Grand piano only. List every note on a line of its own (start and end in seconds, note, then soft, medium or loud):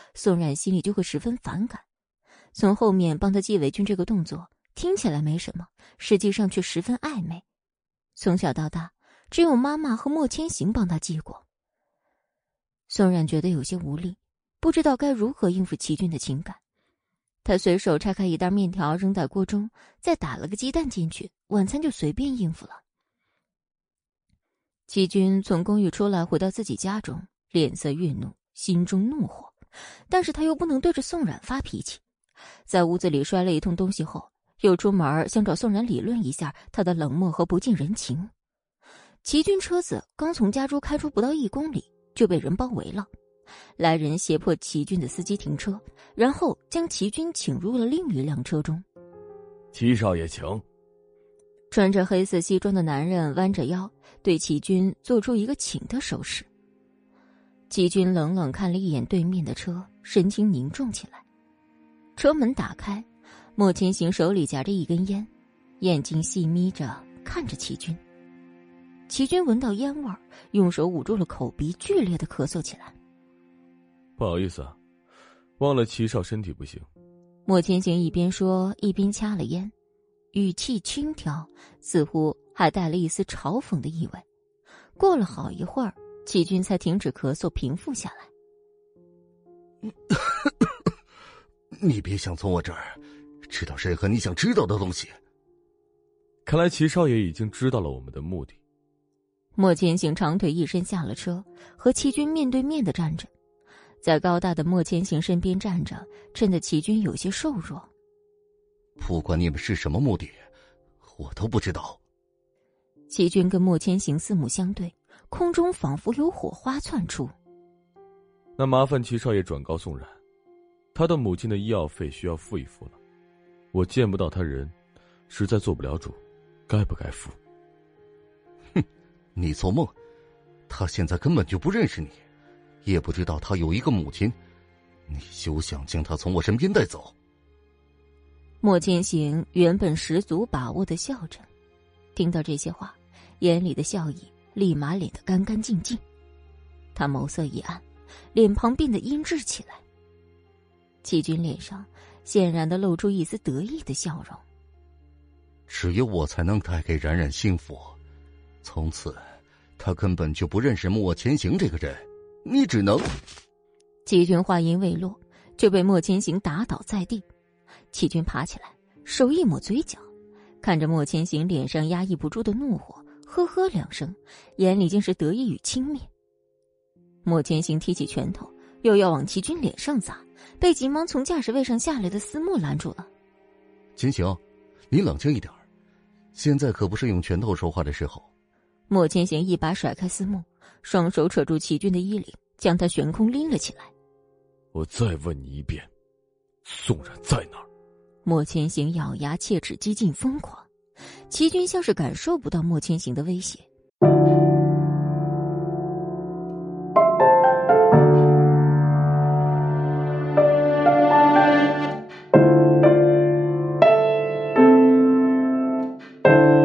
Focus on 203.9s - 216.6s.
204.02 207.89 D2 soft
204.02 207.90 D3 soft
204.02 207.89 F3 soft
204.02 207.90 E4 soft
204.02 206.44 D5 medium
206.96 207.20 E5 soft
206.96 207.19 C6 soft
207.20 207.44 C5 soft
207.20 207.43 A5 soft
207.44 207.67 G5 soft
207.69 207.92 A4 soft
207.69 208.15 F5 soft
207.92 211.81 D2 medium
207.92 211.82 D3 medium
207.92 211.81 A#3 medium
207.92 211.82 A4 soft
207.92 210.36 D5 medium
210.37 210.83 D5 medium
210.86 211.09 F5 medium
211.11 211.34 A5 soft
211.36 211.82 G5 medium
212.34 213.79 D3 soft
212.34 213.79 A3 soft
212.34 212.81 E4 soft
212.34 212.84 F4 soft
212.34 212.85 C5 medium
212.83 213.80 F4 medium
212.83 213.85 D5 medium
213.82 214.53 A4 medium
213.82 214.58 E5 medium
214.56 215.26 C4 soft
214.56 215.25 A4 medium
216.25 216.64 D3 soft
216.25 216.64 D4 medium
216.25 216.64 E4 medium
216.25 216.64 A4 soft
216.25 216.64 C5 medium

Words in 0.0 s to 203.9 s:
宋冉心里就会十分反感。从后面帮他系围裙这个动作听起来没什么，实际上却十分暧昧。从小到大，只有妈妈和莫千行帮他系过。宋冉觉得有些无力，不知道该如何应付齐军的情感。他随手拆开一袋面条扔在锅中，再打了个鸡蛋进去，晚餐就随便应付了。齐军从公寓出来，回到自己家中，脸色愠怒，心中怒火，但是他又不能对着宋冉发脾气，在屋子里摔了一通东西后，又出门想找宋冉理论一下他的冷漠和不近人情。齐军车子刚从家中开出不到一公里。就被人包围了，来人胁迫齐军的司机停车，然后将齐军请入了另一辆车中。齐少爷，请。穿着黑色西装的男人弯着腰，对齐军做出一个请的手势。齐军冷冷看了一眼对面的车，神情凝重起来。车门打开，莫千行手里夹着一根烟，眼睛细眯着看着齐军。齐军闻到烟味儿，用手捂住了口鼻，剧烈的咳嗽起来。不好意思啊，忘了齐少身体不行。莫千行一边说一边掐了烟，语气轻佻，似乎还带了一丝嘲讽的意味。过了好一会儿，齐军才停止咳嗽，平复下来。你别想从我这儿知道任何你想知道的东西。看来齐少爷已经知道了我们的目的。莫千行长腿一伸下了车，和齐军面对面的站着，在高大的莫千行身边站着，衬得齐军有些瘦弱。不管你们是什么目的，我都不知道。齐军跟莫千行四目相对，空中仿佛有火花窜出。那麻烦齐少爷转告宋冉，他的母亲的医药费需要付一付了。我见不到他人，实在做不了主，该不该付？哼你做梦，他现在根本就不认识你，也不知道他有一个母亲，你休想将他从我身边带走。莫千行原本十足把握的笑着，听到这些话，眼里的笑意立马敛得干干净净，他眸色一暗，脸庞变得阴鸷起来。齐军脸上显然的露出一丝得意的笑容。只有我才能带给冉冉幸福。从此，他根本就不认识莫千行这个人。你只能……齐军话音未落，就被莫千行打倒在地。齐军爬起来，手一抹嘴角，看着莫千行脸上压抑不住的怒火，呵呵两声，眼里竟是得意与轻蔑。莫千行提起拳头，又要往齐军脸上砸，被急忙从驾驶位上下来的思慕拦住了。千行，你冷静一点现在可不是用拳头说话的时候。莫千行一把甩开思慕，双手扯住齐军的衣领，将他悬空拎了起来。我再问你一遍，宋冉在哪儿？莫千行咬牙切齿，几近疯狂。齐军像是感受不到莫千行的威胁，